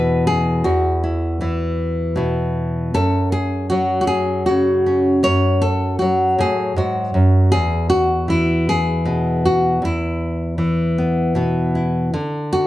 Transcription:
nylon-string guitar
Already playing: E2 B2 E3 B4
0.27 G#4
0.64 E2 F#4
1.04 E4
1.41 E3 E4
2.16 B2 E4
2.94 F#2 A4
3.32 G#4
3.70 F#3 F#4
4.01 F#4
4.07 G#4
4.46 C#3 F#4
4.86 C#4
5.23 F#2 C#5
5.62 A4
5.99 F#3 F#4
6.38 A2 G#4
6.76 G#2 F#4
7.14 F#2
7.52 E2 G#4
7.90 F#4
8.28 E3 E4
8.69 G#4
9.05 B2
9.45 F#4
9.82 E2 E4
10.58 E3
10.98 B3
11.35 B2 B3
11.75 E4
12.14 D3
12.53 F#4

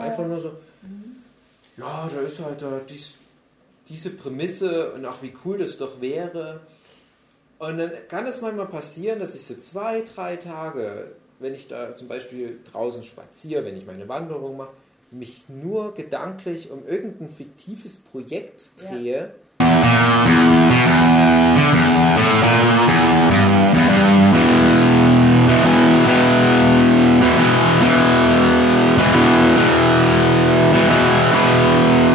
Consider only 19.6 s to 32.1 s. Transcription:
distorted electric guitar
Already playing: E2
19.83 A#2
20.25 E2
20.70 B2
20.86 E2
21.55 D3
21.73 E2
22.16 A2
22.43 A#2
22.87 E2
23.30 G2
23.74 E2
23.89 G2
24.33 E2 B2 E3
25.47 E2 B2 E3
25.64 E2 B2 E3
26.07 E2 B2 E3
27.21 E2 B2 E3
27.38 E2 B2 E3
27.81 E2 B2 E3
28.97 E2 B2 E3
29.14 E2 B2 E3
29.56 E2 B2 E3
30.73 E2 B2 E3
30.88 E2 B2 E3
31.32 E2 B2 E3

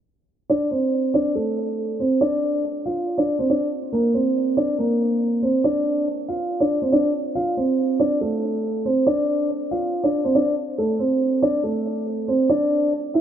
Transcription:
grand piano
0.50 D4 D5
0.71 C4 C5
1.14 D4 D5
1.35 A3 A4
2.00 C4 C5
2.21 D4 D5
2.86 F4 F5
3.18 D4 D5
3.39 C4 C5
3.50 D4 D5
3.93 A#3 A#4
4.14 C4 C5
4.57 D4 D5
4.79 A#3 A#4
5.43 C4 C5
5.64 D4 D5
6.28 F4 F5
6.60 D4 D5
6.82 C4 C5
6.92 D4 D5
7.35 F4 F5
7.57 C4 C5
8.00 D4 D5
8.21 A3 A4
8.86 C4 C5
9.07 D4 D5
9.71 F4 F5
10.04 D4 D5
10.25 C4 C5
10.35 D4 D5
10.78 A3 A4
11.00 C4 C5
11.43 D4 D5
11.64 A3 A4
12.28 C4 C5
12.50 D4 D5
13.14 E4 E5

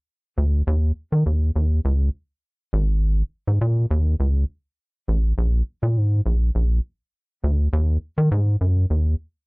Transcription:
analog synth bass
0.38 D2
0.67 D#2
1.12 D#3
1.26 D#2
1.56 D#2
1.85 C#2
2.73 G#1
3.47 G#2
3.61 A#2
3.91 D#2
4.20 C#2
5.08 A1
5.38 A#1
5.83 A#2
5.96 G#2
6.26 A#1
6.55 A#1
7.44 D2
7.73 D#2
8.18 D#3
8.31 G#2
8.61 F#2
8.90 D#2

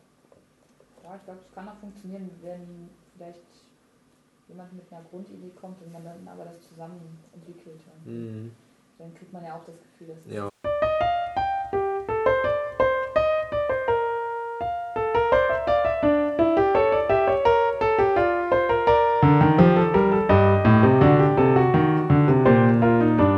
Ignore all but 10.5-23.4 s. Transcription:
grand piano
10.64 D5
10.82 D#5
11.01 F5
11.37 G5
11.73 G4
12.09 A4
12.26 C5
12.44 D5
12.80 C5
13.16 D#5
13.52 D5
13.69 C5
13.88 A#4
14.61 F5
14.96 A4
15.15 A#4
15.32 C5 D5
15.49 E5
15.67 D5 F5
15.85 E5
16.03 D4 D5
16.39 E4
16.57 G4
16.75 A4 C#5
16.92 D5
17.09 G4 E5
17.28 C#5
17.45 A#4
17.81 A4
17.98 G4
18.16 F4 D5
18.52 C5
18.69 A#4
18.87 A#4 D5
19.22 D3
19.41 D#3
19.58 F3 G4
19.76 A4
19.94 G3 A#4
20.12 A4
20.29 G2 G4 D#5
20.65 A2
20.83 C3
21.01 D3 F#4 D5
21.19 G4
21.37 C3 A4
21.56 F#4
21.74 D#3
22.10 D3
22.28 C3
22.45 A#2 G4 C5
22.82 F4 A#4
23.01 D#4
23.18 G2 D4 D5

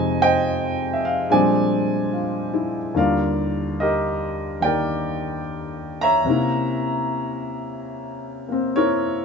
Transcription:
upright piano
Already playing: F2 C3 G#3 D#4 C5 D#5 G#5
0.22 C5 D#5 G5
0.93 E5
1.05 F5
1.30 A#2 F3 G3 G#3 C4 D4 C5 D5 G#5
2.13 F4
2.54 E4
2.94 D#2 D3 G3 F4 A#4 D5 F5
3.80 G4 A#4 D#5
4.60 D#3 A#3 G4 G5
4.64 A#4 D5
6.01 C#5 E5 A#5
6.25 C3 A#3 C#4
6.29 E4
8.49 A#3 C4
8.76 E4 A#4 C#5

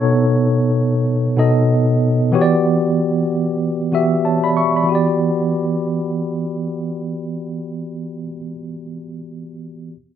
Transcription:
tine electric piano
Already playing: B2 B3 D#4 A4 C#5
1.37 B2 B3 D#4 A4 D#5
2.32 E3 B3 F#4 G4 C#5
2.42 D5
3.92 E3 B3 F#4 G4 E5
4.25 C#5 A5
4.44 D5 B5
4.57 E5 C#6
4.76 D5 B5
4.83 E3 B3
4.89 F#4 G4
4.95 D5

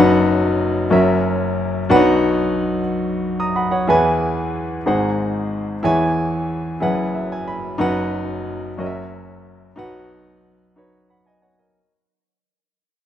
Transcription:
grand piano
Already playing: F#1 F#2 F#4 B4 F#5
0.00 D#4
0.90 F#1 F#2 C#4 F#4 A#4 E5
1.89 B1 B2 D4 F#4 B4 F#5
1.96 D#4
3.40 A#5 D#6
3.56 F#5 B5
3.71 C#5 F#5
3.87 E2 E3 E4 G#4 B4 G#5
4.86 G#1 G#2 D#4 G#4 C5 F#5
5.83 E2 E3 E4 G#4 C#5 G#5
6.80 F#1 F#2 E4 G#4 B4 F#5
7.15 E5
7.32 G#5
7.48 B5
7.78 F#1 F#2 D#4 F#4 B4 F#5
8.78 F#1 F#2 C#4 F#4 A#4 D#5
8.86 E5
9.76 B1 B2 D#4 F#4 B4 F#5
10.76 D#4 F#4 B4 C#5
11.10 F#5 B5
11.26 D#5 G#5
11.42 C#5 F#5 G#5
11.59 A#4 D#5

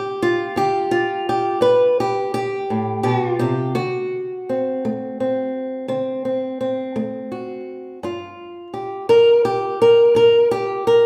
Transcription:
steel-string acoustic guitar
Already playing: G2 G4
0.22 F4
0.56 D3 G4
0.91 F4
1.29 G4
1.61 G2 B4
2.00 G4
2.34 G4
2.70 A2
3.03 B2 F#4
3.30 F4
3.39 C3 G4
3.75 D3 F#4
4.49 C4
4.85 A3
5.20 C4
5.88 D3 C4
6.25 C4
6.61 C4
6.96 A3
7.32 F#4
8.03 G2 F4
8.74 G4
9.09 G2 A#4
9.45 G4
9.82 A#4
10.15 G2 A#4
10.51 G4
10.87 A#4

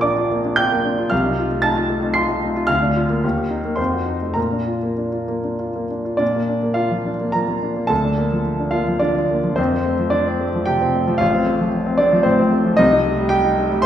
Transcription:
grand piano
Already playing: A#1 A#3 D4 F4 A#4 A#5
0.01 D4 D5 D6
0.18 F4
0.31 A#3
0.45 D4
0.56 F4 G5 G6
0.71 A#3
0.85 D4
0.99 F4
1.10 C2 F5 F6
1.26 D#4
1.38 F4
1.52 A3
1.62 D#4 A5 A6
1.76 F4
1.90 A3
2.03 D#4
2.14 F4 C6 C7
2.29 A3
2.42 D#4
2.56 F4
2.67 D2 F5 F6
2.82 D4
2.96 F4
3.10 A#3
3.24 D#2
3.38 G4
3.51 D#4
3.65 A#3
3.76 F2 C5 C6
3.93 F#4
4.06 D#4
4.22 A3
4.34 A#2 A#4 A#5
4.52 D4
4.67 F4
4.83 A#3
4.98 D4
5.12 F4
5.28 A#3
5.44 D4
5.59 F4
5.76 A#3
5.91 D4
6.05 F4
6.17 A#2 D4 D5
6.35 A#3
6.49 D4
6.63 A#3
6.74 F4 F5
6.91 F3
7.06 D4
7.21 A#3
7.32 F3 A#4 A#5
7.48 A#3
7.63 D4
7.77 A#3
7.87 D2 A4 A5
8.04 D4
8.18 A#3
8.32 F3
8.60 D4
8.71 A#3 F4 F5
8.88 F3
8.99 D3 D4 D5
9.16 D4
9.31 A#3
9.44 F3
9.56 F2 C4 C5
9.72 C4
9.86 A3
9.99 F3
10.10 D4 D5
10.27 C4
10.41 A3
10.55 F3
10.66 C3 G4 G5
10.82 C4
10.95 A3
11.07 F3
11.18 A1 F4 F5
11.34 C4
11.46 A3
11.61 F3
11.86 C4
11.98 A3 D4 D5
12.13 F3
12.23 A2 C4 C5
12.39 C4
12.53 A3
12.66 F3
12.77 C2 D#4 D#5
12.93 D#4
13.06 A3
13.19 G3
13.29 G4 G5
13.45 D#4
13.58 A3
13.71 G3
13.82 C6

